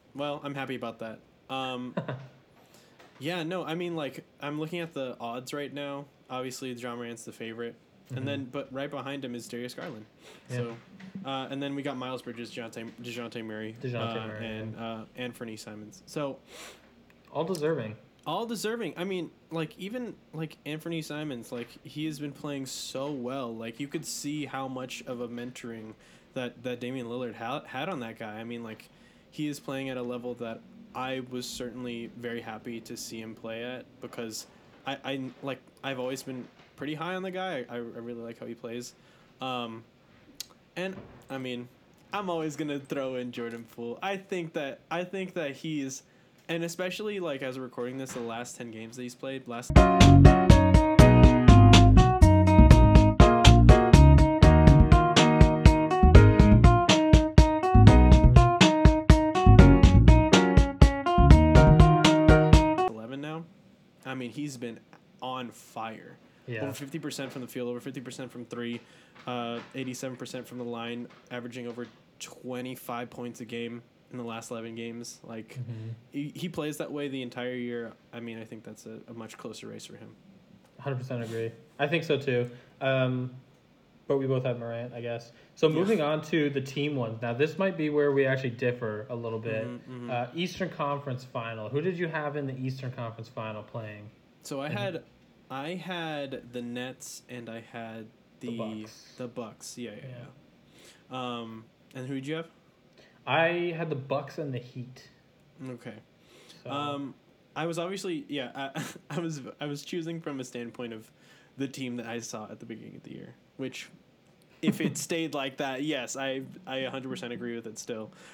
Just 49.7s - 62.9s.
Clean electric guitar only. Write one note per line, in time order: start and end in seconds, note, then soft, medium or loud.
49.77 50.14 F4 medium
50.25 50.44 F#4 medium
50.50 50.68 D#4 medium
50.74 50.93 D#4 medium
50.99 51.36 D#4 medium
51.48 51.85 F4 medium
51.97 52.16 F#4 medium
52.22 52.41 D#4 medium
52.47 52.65 D#4 medium
52.71 53.08 D#4 medium
53.20 53.57 F4 medium
53.69 53.88 F#4 medium
53.93 54.12 D#4 medium
54.18 54.37 D#4 medium
54.42 54.80 D#4 medium
54.92 55.10 F4 medium
55.17 55.54 D#4 medium
55.66 55.84 D#4 medium
55.91 56.09 F#4 medium
56.15 56.52 D#4 medium
56.64 56.83 F4 medium
56.89 57.26 D#4 medium
57.38 57.57 D#4 medium
57.63 57.81 F#4 medium
57.87 58.24 D#4 medium
58.36 58.55 F4 medium
58.61 58.98 D#4 medium
59.10 59.29 D#4 medium
59.35 59.53 F#4 medium
59.59 59.96 C#4 medium
60.08 60.27 D#4 medium
60.33 60.70 C#4 medium
60.82 61.00 C#4 medium
61.06 61.25 F4 medium
61.31 61.68 D#4 medium
61.80 61.98 F4 medium
62.05 62.42 D#4 medium
62.53 62.72 D#4 medium
62.78 62.88 F#4 medium